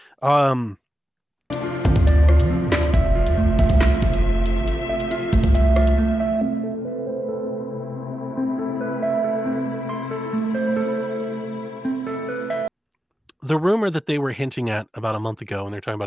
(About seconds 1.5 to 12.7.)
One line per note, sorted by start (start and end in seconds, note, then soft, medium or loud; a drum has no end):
1.50 2.90 C3 medium
1.50 6.38 F3 medium
1.50 2.90 A3 medium
1.50 2.90 D4 medium
1.50 1.62 F4 loud
1.50 2.06 D5 loud
1.50 closed hi-hat medium
1.63 2.27 F4 loud
1.85 1.95 D3 loud
1.85 2.49 C4 medium
1.85 kick loud
1.85 closed hi-hat medium
1.95 2.41 D2 loud
1.95 kick loud
1.95 closed hi-hat medium
2.07 2.71 D5 loud
2.07 closed hi-hat medium
2.29 2.94 F4 medium
2.29 cross-stick medium
2.39 2.68 F3 loud
2.39 closed hi-hat medium
2.50 2.94 C4 medium
2.67 2.92 D2 loud
2.72 2.93 D5 loud
2.72 snare loud
2.72 clap loud
2.83 closed hi-hat medium
2.94 3.28 F1 loud
2.94 6.38 C3 medium
2.94 6.38 A3 medium
2.94 6.38 E5 medium
2.94 3.58 E5 loud
2.94 kick loud
2.94 closed hi-hat medium
3.15 3.79 F4 loud
3.26 3.44 F2 loud
3.26 closed hi-hat medium
3.37 4.68 A3 medium
3.43 3.58 F1 loud
3.59 3.69 F1 loud
3.59 4.88 E5 medium
3.59 kick loud
3.59 closed hi-hat medium
3.69 3.93 C2 loud
3.69 kick loud
3.69 closed hi-hat medium
3.81 5.10 F4 loud
3.81 snare loud
3.81 clap loud
3.81 closed hi-hat medium
3.92 4.02 A1 loud
4.02 4.58 F1 loud
4.02 kick loud
4.13 closed hi-hat medium
4.46 closed hi-hat medium
4.57 4.77 G#1 loud
4.68 closed hi-hat medium
4.89 5.53 E5 medium
5.00 closed hi-hat soft
5.11 5.75 F4 loud
5.11 closed hi-hat medium
5.33 5.43 F1 loud
5.33 5.97 A3 medium
5.33 kick loud
5.33 closed hi-hat medium
5.43 5.96 C2 loud
5.43 kick loud
5.43 closed hi-hat medium
5.55 6.19 E5 loud
5.55 closed hi-hat medium
5.76 6.41 F4 medium
5.76 cross-stick medium
5.87 closed hi-hat medium
5.98 6.42 A3 medium
6.20 6.42 E5 medium
6.41 12.68 C3 medium
6.41 12.68 A3 medium
6.41 7.72 C4 medium
6.41 9.86 C4 medium
6.41 12.68 E4 medium
6.63 7.27 A4 medium
6.85 8.15 B4 medium
7.07 8.37 C5 medium
7.28 8.58 A4 medium
8.37 9.44 C4 medium
8.59 9.23 A4 medium
8.81 10.11 B4 medium
9.03 9.89 E5 medium
9.24 10.10 A4 medium
9.46 10.76 C4 medium
9.89 11.20 C6 loud
10.11 10.75 A4 medium
10.33 11.63 A3 medium
10.54 11.85 C5 medium
10.76 12.05 A4 loud
11.85 12.68 C4 medium
12.07 12.68 A4 medium
12.29 12.68 B4 medium
12.50 12.68 E5 loud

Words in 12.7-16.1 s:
the rumor that they were hinting at about a month ago when they're talking about